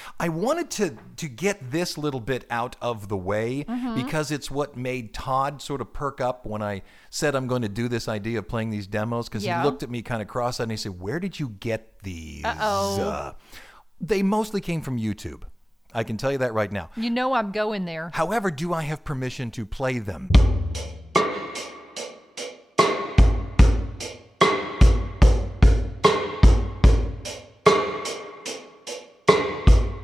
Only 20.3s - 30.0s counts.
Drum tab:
HH |xxxxxxxx|xxxxxxxx|xxxxxxxx|
SD |--r---r-|--r---r-|--r---r-|
BD |o------o|o--ooo-o|o------o|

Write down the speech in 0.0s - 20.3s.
I wanted to to get this little bit out of the way Mm-hmm. because it's what made Todd sort of perk up when I said I'm going to do this idea of playing these demos because Yeah. he looked at me kind of cross-eyed and he said, "Where did you get these?" Uh-oh. Uh, they mostly came from YouTube. I can tell you that right now. You know I'm going there. However, do I have permission to play them?